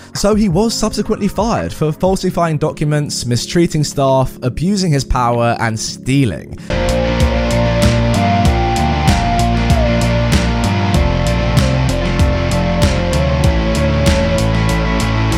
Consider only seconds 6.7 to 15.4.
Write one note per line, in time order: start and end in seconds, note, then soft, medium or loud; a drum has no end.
6.70 6.87 F1 medium
6.70 6.90 A#2 medium
6.70 7.82 A#2 medium
6.70 6.90 F3 loud
6.70 6.91 F3 loud
6.70 6.93 A#3 loud
6.70 6.91 F4 medium
6.70 7.25 C5 loud
6.75 6.90 A#3 medium
6.75 6.91 D4 medium
6.88 7.17 A#1 medium
6.88 7.37 A#2 medium
6.88 7.08 F3 medium
6.88 muted overdriven electric guitar stroke medium
6.88 open hi-hat medium
6.93 7.04 A#3 medium
7.04 7.34 A#3 medium
7.04 7.36 A#3 medium
7.04 7.35 D4 medium
7.04 7.34 F4 medium
7.08 7.38 F3 medium
7.20 7.49 A#1 loud
7.20 8.16 D5 loud
7.20 kick loud
7.20 open hi-hat medium
7.34 7.53 A#3 medium
7.34 7.51 A#3 medium
7.34 7.53 D4 medium
7.34 7.54 F4 medium
7.39 7.53 F3 medium
7.51 7.80 A#1 medium
7.51 7.80 A#2 medium
7.51 7.82 F3 medium
7.51 7.70 F3 medium
7.51 7.82 A#3 medium
7.51 7.65 A#3 medium
7.51 7.83 D4 medium
7.51 7.84 F4 medium
7.51 open hi-hat medium
7.66 7.84 A#3 medium
7.70 7.83 F3 medium
7.81 8.12 A#1 loud
7.81 8.12 A#2 medium
7.81 8.44 A#2 medium
7.81 8.13 F3 loud
7.81 8.02 F3 medium
7.81 8.14 A#3 medium
7.81 7.97 A#3 loud
7.81 8.15 D4 loud
7.81 8.16 F4 medium
7.81 kick loud
7.81 snare loud
7.81 open hi-hat loud
7.99 8.15 F3 medium
7.99 8.16 A#3 medium
8.13 8.43 G2 loud
8.13 8.43 A#2 medium
8.13 8.45 F3 medium
8.13 8.46 F3 medium
8.13 8.31 A#3 medium
8.13 8.29 D4 medium
8.13 8.29 F4 medium
8.13 8.46 F5 loud
8.13 open hi-hat medium
8.17 8.47 A#3 medium
8.29 8.45 A#3 medium
8.29 8.46 D4 medium
8.29 8.47 F4 medium
8.44 8.74 A#1 loud
8.44 8.76 A#2 loud
8.44 9.05 A#2 medium
8.44 8.76 F3 loud
8.44 8.78 F3 loud
8.44 8.76 A#3 loud
8.44 8.79 A#3 loud
8.44 8.77 D4 loud
8.44 8.79 F4 loud
8.44 9.10 G5 loud
8.44 kick loud
8.44 open hi-hat loud
8.76 9.06 D2 medium
8.76 9.05 A#2 medium
8.76 9.07 F3 medium
8.76 8.96 F3 medium
8.76 9.07 A#3 medium
8.76 9.07 D4 medium
8.76 9.08 F4 medium
8.76 open hi-hat medium
8.80 8.92 A#3 loud
8.93 9.08 F3 medium
8.93 9.09 A#3 medium
9.06 9.37 F1 loud
9.06 9.54 A#2 loud
9.06 9.36 A#2 medium
9.06 9.38 F3 loud
9.06 9.39 F3 medium
9.06 9.25 A#3 loud
9.06 9.24 D4 loud
9.06 9.23 F4 loud
9.06 9.70 F5 loud
9.06 kick loud
9.06 snare loud
9.06 open hi-hat medium
9.10 9.40 A#3 medium
9.23 9.38 A#3 medium
9.23 9.38 D4 medium
9.23 9.39 F4 medium
9.38 9.68 A#1 medium
9.38 9.85 A#2 medium
9.38 9.55 F3 medium
9.38 9.52 A#3 medium
9.38 muted overdriven electric guitar stroke soft
9.38 open hi-hat medium
9.53 9.87 F3 medium
9.53 9.83 A#3 medium
9.53 9.86 D4 medium
9.53 9.84 F4 medium
9.57 9.87 A#3 medium
9.57 snare soft
9.70 9.99 A#1 loud
9.70 10.60 D5 loud
9.70 kick loud
9.70 open hi-hat medium
9.84 10.01 F3 medium
9.84 10.02 A#3 medium
9.84 10.03 D4 medium
9.84 10.03 F4 medium
9.88 10.01 A#3 medium
10.00 10.30 A#1 medium
10.00 10.29 A#2 medium
10.00 10.32 F3 medium
10.00 10.18 F3 medium
10.00 10.33 A#3 medium
10.00 10.15 A#3 medium
10.00 10.34 D4 medium
10.00 open hi-hat medium
10.04 10.34 F4 medium
10.16 10.32 F3 medium
10.16 10.33 A#3 medium
10.31 10.61 A#1 loud
10.31 10.62 A#2 medium
10.31 10.93 A#2 medium
10.31 10.49 F3 loud
10.31 10.63 F3 loud
10.31 10.64 A#3 medium
10.31 10.46 A#3 loud
10.31 kick loud
10.31 snare loud
10.31 open hi-hat medium
10.35 10.65 D4 medium
10.35 10.66 F4 loud
10.47 10.63 F3 medium
10.47 10.65 A#3 medium
10.63 10.92 G2 loud
10.63 10.93 A#2 medium
10.63 10.93 F3 medium
10.63 10.94 F3 medium
10.63 10.81 A#3 medium
10.63 10.94 A#3 medium
10.63 10.80 D4 medium
10.63 open hi-hat medium
10.67 10.79 F4 medium
10.80 10.95 A#3 medium
10.80 10.94 D4 medium
10.80 10.94 F4 medium
10.93 11.23 F1 loud
10.93 11.23 F2 loud
10.93 11.25 C3 loud
10.93 11.24 F3 loud
10.93 11.26 F3 loud
10.93 11.26 A3 loud
10.93 11.26 C4 loud
10.93 11.28 F4 loud
10.93 11.62 D5 loud
10.93 kick loud
10.93 open hi-hat medium
11.24 11.55 A#1 loud
11.24 11.54 F2 medium
11.24 11.42 C3 medium
11.24 11.55 F3 medium
11.24 11.38 F3 medium
11.24 11.57 A3 medium
11.24 11.58 C4 medium
11.24 open hi-hat medium
11.29 11.59 F4 medium
11.39 11.57 F3 medium
11.44 11.56 C3 medium
11.55 11.86 C2 loud
11.55 11.85 F2 medium
11.55 11.87 C3 loud
11.55 11.87 F3 loud
11.55 11.89 F3 loud
11.55 11.75 A3 loud
11.55 11.73 C4 loud
11.55 kick loud
11.55 snare loud
11.55 open hi-hat medium
11.60 11.71 F4 loud
11.60 11.90 C5 loud
11.73 11.88 A3 medium
11.73 11.87 C4 medium
11.73 11.87 F4 medium
11.87 12.17 F1 medium
11.87 12.34 F2 medium
11.87 12.05 C3 medium
11.87 12.02 F3 medium
11.87 muted overdriven electric guitar stroke soft
11.87 open hi-hat medium
11.93 12.88 D5 loud
12.02 12.34 F3 medium
12.02 12.36 A3 medium
12.02 12.34 C4 medium
12.02 12.32 F4 medium
12.02 snare soft
12.07 12.37 C3 medium
12.19 12.48 F1 medium
12.19 kick loud
12.19 open hi-hat medium
12.33 12.53 F3 medium
12.33 12.50 A3 medium
12.33 12.50 C4 medium
12.33 12.51 F4 medium
12.39 12.51 C3 medium
12.49 12.79 F1 loud
12.49 12.80 F2 medium
12.49 12.68 C3 medium
12.49 12.80 F3 medium
12.49 12.82 A3 medium
12.49 12.82 C4 medium
12.49 12.83 F4 medium
12.49 open hi-hat medium
12.54 12.64 F3 medium
12.65 12.82 C3 medium
12.65 12.83 F3 medium
12.81 13.11 F1 loud
12.81 13.10 F2 loud
12.81 12.99 C3 medium
12.81 13.11 F3 loud
12.81 12.96 F3 loud
12.81 13.13 A3 medium
12.81 13.13 C4 medium
12.81 13.14 F4 medium
12.81 kick loud
12.81 snare loud
12.81 open hi-hat medium
12.86 13.20 C5 loud
12.97 13.12 C3 medium
12.97 13.14 F3 medium
13.11 13.42 D2 medium
13.11 13.42 F2 medium
13.11 13.41 C3 medium
13.11 13.42 F3 medium
13.11 13.43 F3 medium
13.11 13.31 A3 medium
13.11 13.29 C4 medium
13.11 13.27 F4 medium
13.11 open hi-hat medium
13.18 15.34 C#5 loud
13.28 13.45 A3 medium
13.28 13.43 C4 medium
13.28 13.42 F4 medium
13.41 13.73 A1 medium
13.41 13.73 A2 loud
13.41 14.06 A2 medium
13.41 13.74 E3 loud
13.41 13.76 A3 loud
13.41 kick loud
13.41 open hi-hat medium
13.46 13.75 A3 loud
13.46 13.76 C#4 loud
13.46 13.77 E4 loud
13.74 14.04 D2 medium
13.74 14.04 A2 medium
13.74 14.06 E3 medium
13.74 13.92 E3 medium
13.74 14.07 A3 medium
13.74 13.88 A3 medium
13.74 14.08 C#4 loud
13.74 open hi-hat medium
13.78 14.09 E4 medium
13.89 14.06 E3 medium
13.89 14.07 A3 medium
14.05 14.35 E1 medium
14.05 14.35 A2 medium
14.05 14.54 A2 loud
14.05 14.37 E3 loud
14.05 14.38 A3 loud
14.05 14.24 A3 loud
14.05 kick loud
14.05 snare loud
14.05 open hi-hat loud
14.09 14.23 C#4 loud
14.09 14.21 E4 loud
14.22 14.37 A3 medium
14.22 14.38 C#4 medium
14.22 14.38 E4 medium
14.36 14.67 A1 medium
14.36 14.84 A2 medium
14.36 14.54 E3 medium
14.36 14.50 A3 medium
14.36 muted overdriven electric guitar stroke soft
14.36 open hi-hat medium
14.52 14.86 E3 medium
14.52 14.83 A3 medium
14.52 14.86 A3 medium
14.52 14.85 C#4 medium
14.52 14.84 E4 medium
14.52 snare soft
14.69 14.98 A1 medium
14.69 open hi-hat medium
14.84 15.00 E3 medium
14.84 15.01 A3 medium
14.84 15.00 A3 medium
14.84 15.01 C#4 medium
14.84 15.02 E4 medium
14.99 15.30 A1 medium
14.99 15.30 A2 medium
14.99 15.30 E3 medium
14.99 15.18 E3 medium
14.99 15.31 A3 medium
14.99 15.14 A3 medium
14.99 15.31 C#4 medium
14.99 15.32 E4 medium
14.99 open hi-hat medium
15.15 15.32 E3 medium
15.15 15.33 A3 medium
15.31 15.38 A1 loud
15.31 15.38 A2 loud
15.31 15.38 A2 medium
15.31 15.38 E3 medium
15.31 15.38 E3 loud
15.31 15.38 A3 medium
15.31 15.38 A3 loud
15.31 15.38 C#4 loud
15.31 15.38 E4 loud
15.31 open hi-hat medium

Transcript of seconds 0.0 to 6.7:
So he was subsequently fired for falsifying documents, mistreating staff, abusing his power, and stealing.